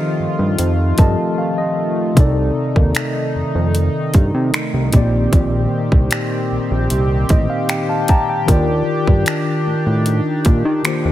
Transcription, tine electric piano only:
Already playing: F3 C4 G4 A4 C5 D#5
0.97 F3 C4 G4 A4 D#5 A5
1.38 F5
1.58 D#5
2.14 C3 C4 D#4
2.19 A4 D5
4.91 A#2 A#3 C4
4.95 G4 D5
7.30 D#5
7.50 F5
7.70 G5
7.89 F5 A5
8.09 G5 A5 A#5
8.29 G5
8.46 D#3 F4 A#4
8.50 G4 D5
10.84 D#3 A#3 F4 G4 C5

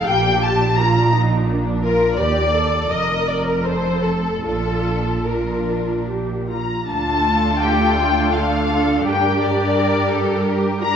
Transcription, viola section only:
0.09 G4
0.80 F4
1.14 D#4
1.50 D4
1.84 F4
2.20 G4
2.54 A4
2.91 A#4
3.65 A4
4.47 F4
5.29 F4
6.10 G4
6.49 F4
6.88 A3 D4
9.06 G3

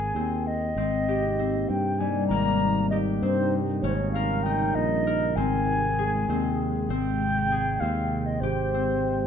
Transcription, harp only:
Already playing: A#3 C4 G#4
0.16 C4
0.77 C4
1.08 G4
1.39 C4
2.00 G3
2.31 A#3
2.92 G4
3.23 C4
3.84 C#4
4.15 A#4
4.46 D#4
5.07 A#4
5.37 C4
5.99 G#4
6.30 C4
6.90 C4
7.52 G#4
7.83 C4
8.43 G4
8.74 C4

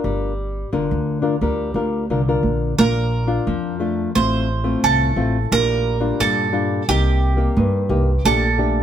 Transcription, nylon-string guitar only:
Already playing: D4 F4 A#4
0.04 G3
0.73 D3 D4 F4 A#4
1.22 D4 F4 A#4
1.42 G3 D4 F4 A#4
1.75 D4 F4 A#4
2.10 D3 D4 F4 A#4
2.28 D4 F4 A#4
2.79 A#2 D4 F4
3.27 D4 F4
3.47 F3
3.80 A3 D4 F4
4.15 A2 A3 C4 F4
4.64 A3 C4 F4
4.84 A2
5.16 A3 C4 F4
5.52 A#2 G3 D4 F4
6.00 G3 D4 F4
6.20 A#2
6.52 G3 D4 F4
6.89 C3 A#3 D#4 G4
7.37 A#3 D#4 G4
7.57 G2
7.89 A#3 D#4 G4
8.25 A#2 A3 D4 G4
8.58 A3 D4 G4

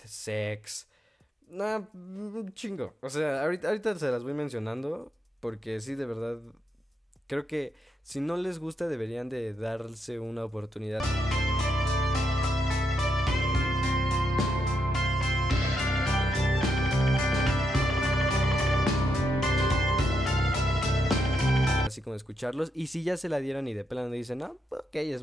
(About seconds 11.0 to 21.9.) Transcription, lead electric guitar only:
11.04 E5
11.31 C5
11.60 D5
12.15 E5
12.44 E5
12.99 D5
13.27 C5
14.95 C5
15.21 C5
15.50 E5
15.77 F5
16.06 G5
16.34 A5
16.62 G5
16.70 G5
16.78 G5
16.86 G5
16.93 G5
17.01 G5
17.08 G5
17.17 G5
17.24 G5
17.32 G5
17.41 G5
17.46 E5
17.75 D5
17.82 D5
17.90 D5
17.98 D5
18.06 D5
18.13 D5
18.21 D5
18.29 D5
18.36 D5
18.44 D5
18.52 D5
18.61 D5
18.67 D5
18.74 D5
19.43 C5
19.72 C5
19.99 E5
20.26 F5
20.54 E5
20.83 E5
21.11 G5
21.19 G5
21.26 G5
21.35 G5
21.41 G5
21.49 G5
21.57 G5
21.65 G5
21.72 G5
21.80 G5

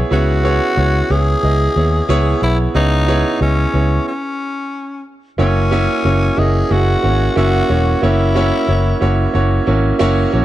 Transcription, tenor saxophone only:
0.13 F#4
1.12 G#4
2.43 E4
2.76 D#4
3.42 C#4
4.08 C#4
5.40 C#4
6.39 G#4
6.72 F#4
7.38 F#4
8.04 E4

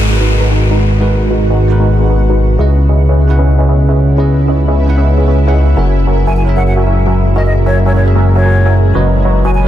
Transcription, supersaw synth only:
Already playing: G#3 D#4 F#4 B4 A#5
0.21 G#3 D#4 F#4 B4 A#5
0.40 G#3 D#4 F#4 B4 A#5
0.51 G#3 D#4 F#4 B4 A#5
0.71 G#3 D#4 F#4 B4 A#5
1.00 G#3 D#4 F#4 B4 A#5
1.30 G#3 D#4 F#4 B4 A#5
1.50 G#3 D#4 F#4 B4 A#5
1.80 G#3 D#4 F#4 B4 A#5
1.99 G#3 D#4 F#4 B4 A#5
2.10 G#3 D#4 F#4 B4 A#5
2.29 G#3 D#4 F#4 B4 A#5
2.59 C#4 G#4 B4 D#5 E5
2.89 C#4 G#4 B4 D#5 E5
3.09 C#4 G#4 B4 D#5 E5
3.39 C#4 G#4 B4 D#5 E5
3.58 C#4 G#4 B4 D#5 E5
3.69 C#4 G#4 B4 D#5 E5
3.89 C#4 G#4 B4 D#5 E5
4.18 C#4 G#4 B4 D#5 E5
4.48 C#4 G#4 B4 D#5 E5
4.68 C#4 G#4 B4 D#5 E5
4.97 C#4 G#4 B4 D#5 E5
5.17 C#4 G#4 B4 D#5 E5
5.28 C#4 G#4 B4 D#5 E5
5.47 C#4 G#4 B4 D#5 E5
5.77 F#3 F#4 A#4 E5 G#5
6.07 F#3 F#4 A#4 E5 G#5
6.27 F#3 F#4 A#4 E5 G#5
6.57 F#3 F#4 A#4 E5 G#5
6.76 F#3 F#4 A#4 E5 G#5
6.87 F#3 F#4 A#4 E5 G#5
7.07 F#3 F#4 A#4 E5 G#5
7.36 F#3 F#4 A#4 E5 G#5
7.66 F#3 F#4 A#4 E5 G#5
7.86 F#3 F#4 A#4 E5 G#5
8.15 F#3 F#4 A#4 E5 G#5
8.35 F#3 F#4 A#4 E5 G#5
8.46 F#3 F#4 A#4 E5 G#5
8.66 F#3 F#4 A#4 E5 G#5
8.95 F#3 F#4 B4 C#5 D#5 A#5
9.25 F#3 F#4 B4 C#5 D#5 A#5
9.45 F#3 F#4 B4 C#5 D#5 A#5

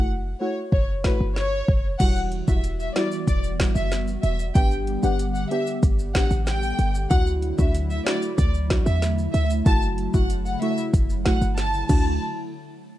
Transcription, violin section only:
0.41 C#5
0.73 C#5
1.05 B4
1.36 C#5
2.00 F#5
2.48 E5
2.80 E5
2.96 D5
3.28 D5
3.76 E5
4.23 E5
4.55 G5
5.03 F#5
5.35 F#5
5.51 E5
6.15 F#5
6.47 G5
7.11 F#5
7.58 E5
7.90 E5
8.06 D5
8.38 D5
8.86 E5
9.34 E5
9.66 A5
10.14 F#5
10.46 F#5
10.62 E5
11.26 F#5
11.58 A5
11.90 A5

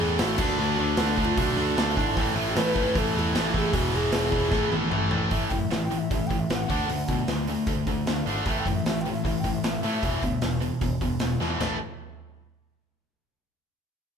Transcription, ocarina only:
Already playing: G#4
0.22 F#4
0.62 F#4
1.04 D4
1.25 F4
1.38 F#4
1.99 E4
2.57 B4
2.99 A4
3.19 E4
3.57 G#4
3.74 F#4
3.96 G#4
5.32 E5
5.48 G5
5.59 E5
5.74 E5
5.84 G5
5.99 E5
6.13 E5
6.27 G5
6.40 E5
6.53 F#5
8.49 E5
8.60 G5
8.75 E5
8.87 E5
9.02 G5
9.13 E5
9.27 E5
9.40 G5
9.54 E5
9.65 E5

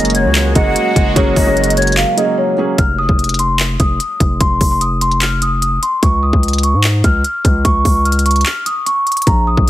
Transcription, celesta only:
Already playing: D#5
0.15 C#5
0.56 D#5
1.16 C#5
1.47 C#5
1.57 D#5
1.77 C#5
1.97 F5
2.17 D#5
2.38 C#5
2.78 F6
2.98 D#6
3.39 C6
3.80 D#6
4.40 C6
4.71 C6
4.81 D#6
5.01 C6
5.22 F6
5.42 D#6
5.62 D#6
5.82 C6
6.03 C#6
6.23 D#6
6.64 C#6
7.04 F6
7.65 C#6
7.95 C#6
8.05 F6
8.26 C#6
8.46 F6
8.66 D#6
8.86 C#6
9.27 A#5
9.47 D#6

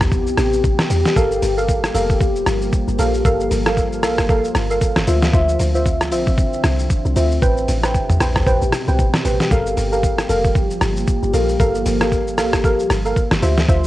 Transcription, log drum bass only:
Already playing: A#1
0.38 A1
0.64 A1
0.90 E2
1.16 G1
1.42 G1
1.95 F1
2.47 G1
2.88 G1
2.99 A#1
3.25 G1
3.51 G1
4.03 A#1
4.55 G1
4.97 G1
5.08 D2
5.34 D2
5.60 D2
6.12 A#1
6.64 C2
7.05 C2
7.16 D2
7.42 A1
7.68 A1
8.21 A#1
8.47 A1
8.62 A1
8.88 C2
8.99 A1
9.25 A1
9.51 G1
9.77 G1
10.29 F1
10.81 G1
11.23 G1
11.34 A#1
11.60 G1
11.86 G1
12.38 A#1
12.90 G1
13.31 G1
13.42 D2
13.69 D2

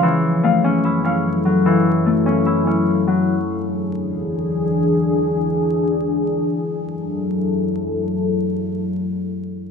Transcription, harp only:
Already playing: C#4 C#5
0.03 E3
0.43 A3
0.64 C#4
0.85 E4
1.04 C#4
1.45 F#3
1.66 E3
2.06 A3
2.26 C#4
2.46 E4
2.67 C#4
3.07 F#3

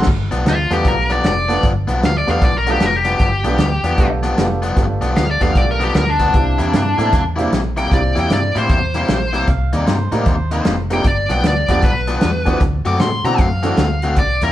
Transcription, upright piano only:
0.70 A3 B3 D4 F4 G4
1.48 A3 B3 D4 F4 A4
2.27 A3 B3 D4 F4 G4
2.67 A3 B3 D4 F4 A4
3.45 A3 B3 D4 F4 G4
3.99 A3 B3 D4 F4 G4
4.39 A3 B3 D4 F4 G4
4.76 A3 B3 D4 F4 G4
5.41 A3 B3 D4 F4 G4
6.34 A#3 C4 D4 E4 G4
6.98 A#3 C4 D4 E4 A4
7.37 A#3 C4 D4 E4 G4
7.92 A#3 C4 D4 E4 G4
10.12 A#3 C4 D4 D#4 G4
10.90 F3 A3 B3 D4 G4
11.69 F3 A3 B3 D4 G4
12.45 E3 A3 C4 D4 F#4
13.24 E3 A3 C4 D4 F#4
13.63 E3 A3 C4 D4 A4

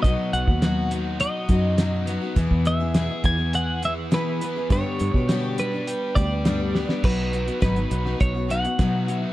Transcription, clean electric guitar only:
0.03 D#5
0.33 F#5
1.21 D#5
2.67 E5
3.26 G#5
3.55 F#5
3.85 E5
4.14 B4
4.72 C#5
5.60 B4
6.15 D5
7.05 B4
7.62 B4
8.21 C#5
8.51 F#5
9.15 E5

